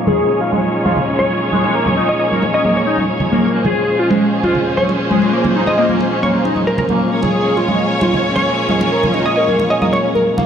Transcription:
Already playing: tonewheel organ A#2 F3 G#3 D#4, string section C#4 F4 G#4 C#5
0.07 analog synth lead G#4, muted conga, high conga, low conga
0.40 analog synth lead F4, muted conga
0.52 analog synth lead G#3, high conga
0.85 analog synth lead F4, muted conga, high conga
0.97 low conga
1.19 synth pluck C#5, muted conga, high conga
1.52 analog synth lead G#3, high conga
1.64 muted conga
1.75 analog synth lead A#3
1.86 high conga, low conga
1.97 analog synth lead D#4, muted conga
2.09 synth pluck D#5
2.19 analog synth lead A#3, synth pluck D#5
2.31 analog synth lead A#3, high conga
2.42 muted conga
2.53 analog synth lead C#4, synth pluck D#5
2.64 analog synth lead A#3, synth pluck D#5, high conga
2.76 analog synth lead A#3, synth pluck C#5, muted conga
2.87 analog synth lead D#4
2.98 high conga
3.20 muted conga, low conga
3.31 analog synth lead A#3, high conga
3.54 analog synth lead A#3, string section C#4 F4 G#4 C5, tonewheel organ C#4
3.65 analog synth lead G#4, muted conga, high conga, low conga
3.99 analog synth lead F4
4.10 analog synth lead G#3, muted conga, high conga
4.43 analog synth lead F4, muted conga, high conga
4.55 low conga
4.77 synth pluck C#5, high conga
4.89 muted conga
5.11 analog synth lead G#3, high conga
5.22 muted conga
5.33 analog synth lead A#3
5.44 high conga, low conga
5.56 analog synth lead D#4
5.67 synth pluck D#5, muted conga
5.78 analog synth lead A#3, synth pluck D#5
5.89 analog synth lead A#3, high conga
6.00 muted conga
6.11 analog synth lead C#4
6.22 analog synth lead A#3, synth pluck C#5, high conga
6.34 analog synth lead A#3
6.45 analog synth lead D#4, muted conga
6.56 high conga
6.67 synth pluck A#4
6.78 synth pluck A#4, muted conga, low conga
6.89 analog synth lead A#3, high conga
7.12 tonewheel organ A#3, analog synth lead A#3, string section C#4 F4 G#4 C#5
7.22 analog synth lead G#4, muted conga, high conga, low conga
7.57 analog synth lead F4, muted conga
7.68 analog synth lead G#3, high conga
8.01 analog synth lead F4, muted conga, high conga
8.14 low conga
8.36 synth pluck C#5, muted conga, high conga
8.69 analog synth lead G#3, high conga
8.81 muted conga
8.92 analog synth lead A#3
9.03 high conga, low conga
9.14 analog synth lead D#4, muted conga
9.26 synth pluck D#5
9.36 analog synth lead A#3, synth pluck D#5
9.48 analog synth lead A#3, high conga
9.59 muted conga
9.70 analog synth lead C#4, synth pluck D#5
9.81 analog synth lead A#3, synth pluck D#5, high conga
9.93 analog synth lead A#3, synth pluck C#5, muted conga
10.03 analog synth lead C#4
10.15 analog synth lead A#4, high conga
10.37 analog synth lead A#3, muted conga, low conga

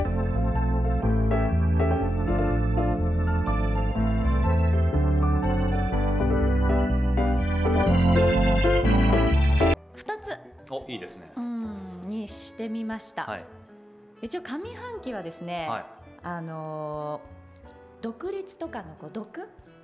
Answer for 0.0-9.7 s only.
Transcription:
0.05 fingered electric bass F1, tonewheel organ F3 A3 C4 A4
0.34 fingered electric bass A1, grand piano A4 F5
0.54 fingered electric bass B1, grand piano C5 A5
0.84 grand piano A4 F5
1.02 fingered electric bass A1, grand piano A2, tonewheel organ E3 A3 C4 G4
1.08 tonewheel organ C#4
1.31 grand piano C#4 G4 A4 E5
1.51 fingered electric bass E2
1.79 grand piano C#4 G4 A4 E5
1.90 grand piano C#4 G4 A4 G5
1.99 fingered electric bass F1, tonewheel organ F3 A3 D4 A4
2.27 fingered electric bass G1, grand piano D4 F4 A4 F5
2.38 grand piano D4 F4 A4 F5
2.49 fingered electric bass A1
2.77 grand piano D4 F4 A4 F5
2.98 fingered electric bass E1
3.27 grand piano A5 F6
3.46 fingered electric bass G#1, tonewheel organ D5, grand piano F5 D6
3.75 grand piano C5 A5, tonewheel organ F5
3.95 fingered electric bass A1, grand piano A2, tonewheel organ E3 A3 C4 A4
4.23 fingered electric bass C2, tonewheel organ D5, grand piano E5 C6
4.43 fingered electric bass E2, grand piano C5 A5, tonewheel organ E5
4.73 grand piano G4 E5, tonewheel organ C5
4.93 fingered electric bass D2, grand piano D3, tonewheel organ F3 C4 D4 A4
5.01 tonewheel organ F#3
5.23 grand piano F#5 D6
5.42 fingered electric bass F#1, grand piano C5 A5, tonewheel organ F#5
5.72 grand piano A4 F#5, tonewheel organ D5
5.92 fingered electric bass G1, grand piano G2, tonewheel organ G3 B3 D4 B4
6.20 fingered electric bass B1, grand piano B3 D4 G4 D5
6.30 grand piano B3 D4 G4 A4
6.41 fingered electric bass C2
6.69 grand piano B3 D4 G4 E5
6.89 fingered electric bass B1
7.17 grand piano B3 D4 G4 F5
7.38 fingered electric bass E1, tonewheel organ B4 D5 G5
7.65 grand piano B3 D4 G4 A4
7.76 grand piano B3 D4 G4 D5
7.86 fingered electric bass F1, tonewheel organ F3 A3 C4 F5 B5
8.15 grand piano F4 A4 C5, tonewheel organ C5 F5 A5
8.35 fingered electric bass G1
8.63 grand piano F4 A4 C5, tonewheel organ C6
8.83 fingered electric bass A1, grand piano A2, tonewheel organ G3 B3 C#4 E5 G5 B5
9.12 grand piano C#4 E4 G4 A4 E5
9.31 fingered electric bass C#2, tonewheel organ A5
9.60 fingered electric bass E1, grand piano C#4 E4 G4 A4 E5, tonewheel organ D5 F5 A5

